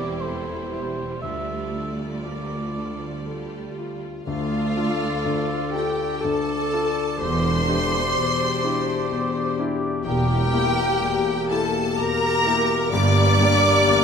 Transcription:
Already playing: E1 E2 G3 C4 E4 G4 A#4 C5 D5
0.20 A4 C5
0.72 E4 G4
1.22 D2 F4 A4 D5 E5
1.75 D4
2.23 F4 A#4 D5
2.76 D4 A4
3.26 G4 A4
3.77 F4
4.25 D2 D3 D4 F4 A4 D5 F5
4.77 D4 F4 A4
5.25 D2 D3
5.72 D4 F4 G4 G5
5.76 A4
6.20 A4 D5 A5
6.24 D2 D3
6.73 D4 F4 A4
7.18 E1 E2 G4 C5 D5 C6
7.68 D4 E4 G4
8.15 E1 E2 G4
8.64 D4 E4 G4
9.11 E1 E2
9.59 D4 E4 G4
10.03 E1 E2 A#3 G4 A#4 G5
10.53 A#3 E4 G4
11.01 E1 E2
11.47 A#3 E4 A4 A5
11.52 G4
11.95 E1 E2 G4 A#4 A#5
12.00 A#4
12.46 A#3 E4 G4
12.89 G1 G2 G4 A#4 D5 D6
12.94 G1 G2
13.41 A#3 D4 G4
13.88 G1 G2

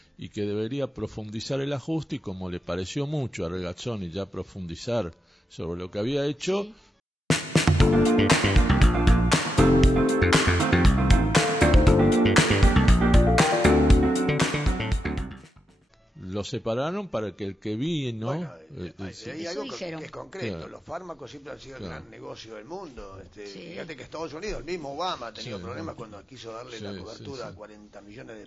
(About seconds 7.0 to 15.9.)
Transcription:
7.30 snare
7.55 snare
7.67 mid tom
7.80 G1 A#3 D4 F4 A4, muted clean electric guitar stroke, kick, closed hi-hat
7.93 F3 A#3 D4 F4
8.05 F3 A#3 D4 F4, closed hi-hat
8.18 G2, muted clean electric guitar stroke
8.31 muted clean electric guitar stroke, muted slap bass stroke, snare, clap, closed hi-hat
8.44 G2, muted clean electric guitar stroke
8.56 F3 A#3 D4 F4, kick, closed hi-hat
8.69 C2 F3 A#3 D4 G4
8.82 A#1, muted clean electric guitar stroke, kick, closed hi-hat
8.94 F3 A#3 D4 F4
9.07 A#1 F3 A#3 D4 F4, kick, closed hi-hat
9.20 muted clean electric guitar stroke
9.32 muted clean electric guitar stroke, snare, clap, closed hi-hat
9.45 muted clean electric guitar stroke
9.58 F1 D#3 A3 C4 D#4 F4 G4 A4, closed hi-hat
9.71 muted clean electric guitar stroke
9.84 muted clean electric guitar stroke, kick, closed hi-hat
9.96 D#3 A3 C4 F4
10.09 D#3 A3 C4 F4, closed hi-hat
10.21 F2, muted clean electric guitar stroke
10.34 muted clean electric guitar stroke, muted slap bass stroke, snare, clap, closed hi-hat
10.47 F2, muted clean electric guitar stroke
10.59 D#3 A3 C4 F4, closed hi-hat
10.72 F2 D#3 A3 C4 G4
10.85 C2, muted clean electric guitar stroke, kick, closed hi-hat
10.98 D#3 A3 C4 F4
11.10 A1 D#3 A3 C4 F4, kick, closed hi-hat
11.23 muted clean electric guitar stroke
11.35 A4 F5, snare, clap, closed hi-hat
11.48 muted clean electric guitar stroke
11.61 D2 D#3 A3 C4 F4 D5, closed hi-hat
11.74 D#4 C5, muted clean electric guitar stroke, kick
11.87 G1 A#3 D4 F4 A4, muted clean electric guitar stroke, kick, closed hi-hat
11.99 F3 A#3 D4 G4
12.12 F3 A#3 D4 G4, closed hi-hat
12.25 G2, muted clean electric guitar stroke
12.37 muted clean electric guitar stroke, muted slap bass stroke, snare, clap, closed hi-hat
12.50 G2, muted clean electric guitar stroke
12.63 F3 A#3 D4 G4, kick, closed hi-hat
12.76 C2 F3 A#3 D4 A4
12.88 A#1, muted clean electric guitar stroke, kick, closed hi-hat
13.01 F3 A#3 D4 G4
13.14 A#1 F4 D5, muted clean electric guitar stroke, kick, closed hi-hat
13.27 A4 F5, muted clean electric guitar stroke
13.39 A#4 G5, muted clean electric guitar stroke, snare, clap, closed hi-hat
13.52 F4 D5, muted clean electric guitar stroke
13.64 D2 F#3 C4 D4 F#4 A4, closed hi-hat
13.77 muted clean electric guitar stroke
13.90 muted clean electric guitar stroke, kick, closed hi-hat
14.03 F#3 C4 D4 F#4
14.15 F#3 C4 D4 F#4, closed hi-hat
14.28 D3, muted clean electric guitar stroke
14.41 muted clean electric guitar stroke, muted slap bass stroke, snare, clap, closed hi-hat
14.54 D3, muted clean electric guitar stroke
14.66 F#3 C4 D4 F#4, kick, closed hi-hat
14.79 A2 F#3 C4 D4 A4
14.92 muted clean electric guitar stroke, kick, closed hi-hat
15.04 D2 F#3 C4 D4 F#4
15.17 C2 F#3 C4 D4 F#4, kick, closed hi-hat
15.30 C2, muted clean electric guitar stroke
15.43 muted clean electric guitar stroke, snare
15.56 F#1, muted clean electric guitar stroke
15.68 G1 F#3 C4 D4 F#4 A4, snare
15.81 A1, muted clean electric guitar stroke, snare

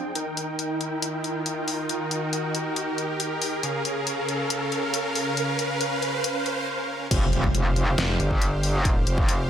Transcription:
Already playing: F3 C4 G#4 G5, riser
0.15 D#3 D#4 A#4, closed hi-hat
0.37 closed hi-hat
0.59 closed hi-hat
0.81 closed hi-hat
1.02 closed hi-hat
1.24 closed hi-hat
1.46 closed hi-hat
1.68 open hi-hat
1.89 closed hi-hat
2.11 closed hi-hat
2.33 closed hi-hat
2.55 closed hi-hat
2.76 closed hi-hat
2.98 closed hi-hat
3.20 closed hi-hat
3.42 open hi-hat
3.63 C#3 C#4 F5, closed hi-hat
3.85 closed hi-hat
4.07 closed hi-hat
4.29 closed hi-hat
4.50 closed hi-hat
4.72 closed hi-hat
4.94 closed hi-hat
5.15 open hi-hat
5.37 closed hi-hat
5.59 closed hi-hat
5.81 closed hi-hat
6.02 closed hi-hat
6.24 closed hi-hat
6.46 closed hi-hat
7.11 F1 G4 C5 F5, kick, closed hi-hat, crash, impact
7.33 closed hi-hat
7.44 kick
7.55 closed hi-hat
7.76 closed hi-hat
7.98 F1, snare, closed hi-hat
8.20 G1, closed hi-hat
8.31 kick
8.42 closed hi-hat
8.63 open hi-hat
8.85 kick, closed hi-hat
9.07 F1, closed hi-hat
9.18 kick
9.29 closed hi-hat

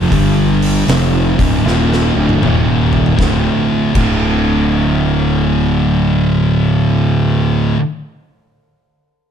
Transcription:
Already playing: F2 C3 F3
0.12 G1 G2 D3 G3, kick, open hi-hat
0.62 open hi-hat
0.88 F1 F2 C3 F3, snare, open hi-hat
1.39 D1 D2 A2 D3, kick, open hi-hat
1.65 D#1 D#2 A#2 D#3, snare
1.93 snare
2.16 D1 D2 A2 D3
2.29 high tom
2.42 D#1 D#2 A#2 D#3, mid tom
2.93 floor tom
3.06 floor tom
3.17 D1 D2 A2 D3, kick, snare
3.94 D1 D2 A2, kick, crash
3.98 D3

